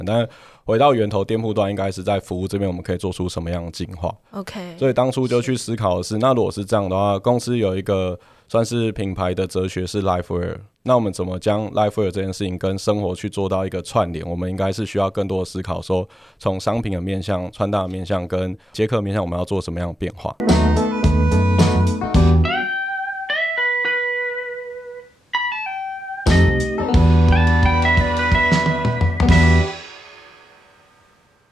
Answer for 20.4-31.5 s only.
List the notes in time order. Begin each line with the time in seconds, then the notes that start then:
Already playing: B4
20.47 D#2 F#3 A3 B3 D#4 F#4, snare, closed hi-hat, tambourine
20.76 A3 B3 D#4 A4, closed hi-hat
20.93 B4
21.03 D#2 A3 B3 D#4 A4 B4, kick, closed hi-hat
21.31 F#2 A3 B3 D#4 A4, closed hi-hat
21.58 F#3 A3 B3 D#4 F#4 A4, snare, closed hi-hat, tambourine
21.75 F#2
21.87 closed hi-hat
22.01 A3 D#4 F#4, muted fingered electric bass stroke
22.14 E2 G3 B3 D4 F#4 G4, kick, closed hi-hat, crash
22.45 G5
23.30 E5
23.58 B4
23.85 B4
25.35 B5
25.52 A5
25.66 G5
26.26 F2 F3 A3 C4 D#4 G4 A4, kick, snare, closed hi-hat, tambourine
26.32 D#5
26.45 C2
26.60 closed hi-hat
26.78 C4 D#4 A4, muted fingered electric bass stroke
26.89 G3 B3
26.93 E2 B3 D4 F#4 B4, kick, crash
27.00 D4
27.28 kick, crash
27.32 A5
27.47 crash
27.63 G5, kick, crash
27.82 E5, crash
27.97 D5, kick, crash
28.16 B4, crash
28.32 E5, kick, crash
28.52 snare
28.66 high tom
28.85 mid tom
29.01 mid tom
29.20 B3, floor tom
29.25 E2 G3 B3 D4, kick, crash
29.30 F#4 B4 E5, snare
29.34 D4
29.43 G4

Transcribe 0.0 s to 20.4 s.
但是 回到源头，店铺端应该是在服务这边，我们可以做出什么样的进化？OK，所以当初就去思考的是，那如果是这样的话，公司有一个。算是品牌的哲学是 LifeWear，那我们怎么将 LifeWear 这件事情跟生活去做到一个串联？我们应该是需要更多的思考，说从商品的面向、穿搭的面向跟接客面向，我们要做什么样的变化？